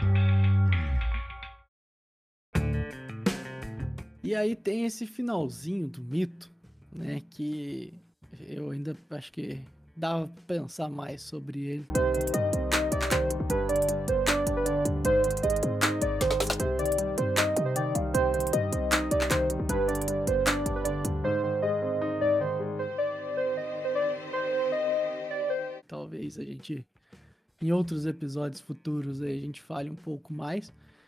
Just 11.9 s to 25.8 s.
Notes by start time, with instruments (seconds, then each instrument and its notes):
Already playing: grand piano C3 D#3 G3 C4 D#4
11.94 808-style bass C2, grand piano C3, synth keys C5, closed hi-hat
12.14 grand piano D#3, synth keys C5, closed hi-hat
12.21 closed hi-hat
12.27 closed hi-hat
12.33 808-style bass G2, grand piano G3, synth keys D#5, closed hi-hat
12.53 808-style bass C2, grand piano C4, closed hi-hat
12.72 grand piano D#4, clap, closed hi-hat
12.92 808-style bass C2, grand piano C3, synth keys D5, closed hi-hat
13.02 clap
13.11 808-style bass C2, grand piano D#3, synth keys C5, clap, closed hi-hat
13.30 grand piano G3, closed hi-hat
13.40 808-style bass C2
13.50 808-style bass G1, grand piano G2, synth keys B4, closed hi-hat
13.69 grand piano D3, synth keys D5, closed hi-hat
13.76 closed hi-hat
13.82 closed hi-hat
13.89 grand piano G3, closed hi-hat
14.08 808-style bass G1, grand piano B3, synth keys C5, closed hi-hat
14.27 grand piano D4, synth keys D5, clap, closed hi-hat
14.47 808-style bass G1, grand piano G2, closed hi-hat
14.57 synth keys B4
14.65 grand piano D3, synth keys D5, closed hi-hat
14.85 808-style bass D2, grand piano G3, closed hi-hat
15.05 808-style bass G#1, grand piano G#2, synth keys C5, closed hi-hat
15.24 grand piano D#3, synth keys C5, closed hi-hat
15.31 closed hi-hat
15.37 closed hi-hat
15.43 808-style bass G#1, grand piano G#3, synth keys D#5, closed hi-hat
15.50 closed hi-hat
15.56 closed hi-hat
15.63 808-style bass G#2, grand piano C4, closed hi-hat
15.82 grand piano D#4, clap, closed hi-hat
16.02 808-style bass G#1, grand piano G#2, synth keys D5, closed hi-hat
16.21 808-style bass G#1, grand piano D#3, synth keys C5, snare, closed hi-hat
16.31 snare
16.40 grand piano G#3, snare, closed hi-hat, open hi-hat
16.47 snare, closed hi-hat
16.53 closed hi-hat
16.60 808-style bass C2, grand piano C3, synth keys C5, closed hi-hat
16.79 grand piano D#3, synth keys D5, closed hi-hat
16.86 closed hi-hat
16.92 closed hi-hat
16.98 grand piano G3, closed hi-hat
17.18 808-style bass G2, grand piano C4, synth keys C5, closed hi-hat
17.37 grand piano D#4, synth keys D#5, clap, closed hi-hat
17.56 grand piano C3, 808-style bass C3, closed hi-hat
17.65 synth keys C5
17.76 grand piano D#3, synth keys D5, soft synth lead G5, closed hi-hat
17.95 808-style bass C2, grand piano G3, soft synth lead F5, closed hi-hat
18.14 808-style bass C2, grand piano C3, synth keys C5, soft synth lead G5, closed hi-hat
18.34 grand piano D#3, synth keys C5, closed hi-hat
18.40 closed hi-hat
18.47 closed hi-hat
18.53 808-style bass G2, grand piano G3, synth keys D#5, closed hi-hat
18.73 808-style bass C2, grand piano C4, closed hi-hat
18.92 grand piano D#4, clap, closed hi-hat
19.11 808-style bass C2, grand piano C3, synth keys D5, closed hi-hat
19.21 clap
19.30 808-style bass C2, grand piano D#3, synth keys C5, clap, closed hi-hat
19.50 grand piano G3, closed hi-hat
19.60 808-style bass C2
19.69 808-style bass G1, grand piano G2, synth keys B4, closed hi-hat
19.88 grand piano D3, synth keys D5, closed hi-hat
19.95 closed hi-hat
20.01 closed hi-hat
20.08 grand piano G3, closed hi-hat
20.27 808-style bass G1, grand piano B3, synth keys C5, closed hi-hat
20.47 grand piano D4, synth keys D5, clap, closed hi-hat
20.66 808-style bass G1, grand piano G2, closed hi-hat
20.76 synth keys B4
20.84 grand piano D3, synth keys D5, closed hi-hat
21.05 808-style bass D2, grand piano G3, closed hi-hat
21.24 grand piano G#2, synth keys C5
21.43 grand piano D#3, synth keys C5
21.62 grand piano G#3, synth keys D#5
21.82 grand piano C4
22.02 grand piano D#4
22.21 grand piano G#2, synth keys D5
22.40 grand piano D#3, synth keys C5
22.59 grand piano G#3
22.79 string section D#3 C4 G4 C5, synth keys C5
22.98 synth keys D5
23.37 synth keys C5
23.57 synth keys D#5
23.85 synth keys C5
23.95 synth keys D5
24.33 synth keys C5
24.53 synth keys C5
24.72 synth keys D#5
25.31 synth keys D5
25.50 synth keys C5